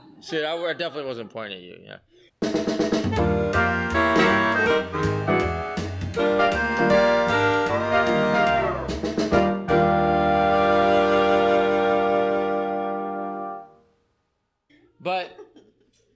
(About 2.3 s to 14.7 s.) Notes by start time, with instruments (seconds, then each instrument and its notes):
2.42 snare
2.54 snare
2.67 snare
2.79 snare
2.92 snare
3.04 mid tom
3.12 upright bass D#2, saxophone section A4
3.16 grand piano D#3 G3 A#3 D4 F4, saxophone section G3 D4 F4 A#4, ride
3.53 upright bass F2, saxophone section A#3 F4 G4 C5, trumpet section G4 D5 D#5 F5, hi-hat pedal, ride
3.90 upright bass E2, saxophone section A#3 E4 G4, ride
3.95 saxophone section C#5
4.15 grand piano E3 G3 A#3 C#4 F#4, snare, ride
4.19 saxophone section A#3 E4 G4 C#5
4.28 upright bass G2, trumpet section A#4 C#5 E5 G5, hi-hat pedal
4.52 saxophone section A3 D#4 F#4 C5, ride
4.65 upright bass F2, saxophone section G3 C4 D#4 A#4, ride
4.92 saxophone section D#3 C4 G4 G#4
5.03 upright bass G#2, hi-hat pedal, ride
5.27 grand piano E3 G#3 B3 D4 F#4, trumpet section G#4 D5 E5 F#5
5.39 upright bass E2, ride
5.66 muted upright bass stroke
5.77 upright bass F#2, snare, hi-hat pedal, ride
6.01 kick, ride
6.14 upright bass D#2, saxophone section G3 F4 A#4, ride
6.18 saxophone section D4
6.38 trumpet section G4 D5 D#5 F5
6.51 upright bass D2, saxophone section A#3 F4 G4 C5, hi-hat pedal, ride
6.77 grand piano D#3 G3 A#3 D4 F4, ride
6.90 upright bass A#1, saxophone section A#3 F4 G4 D5, ride
7.27 upright bass G#1, saxophone section D4 G4 A#4 F5, hi-hat pedal, ride
7.53 muted upright bass stroke, ride
7.66 upright bass G1, saxophone section A#3 F4 G4 D#5, ride
7.91 trumpet section G4 D5 D#5 F5
8.05 upright bass A#1, grand piano D3 D#3 G3 A#3 F4, hi-hat pedal, ride
8.32 trumpet section G4 A#4 D#5 F5, snare
8.47 upright bass C2, ride
8.88 upright bass D2, snare, hi-hat pedal
9.03 snare
9.17 snare
9.32 upright bass D#2, grand piano D#2 D#3 G3 D4 F4, saxophone section G3 D4 F4 A#4, trumpet section G4 D5 D#5 F5, kick, snare
9.68 upright bass D#2, grand piano D#2 D#3 G3 D4, saxophone section G3 D4 F4 A#4, trumpet section G4 D5 F5 G5, kick, crash
9.72 grand piano F4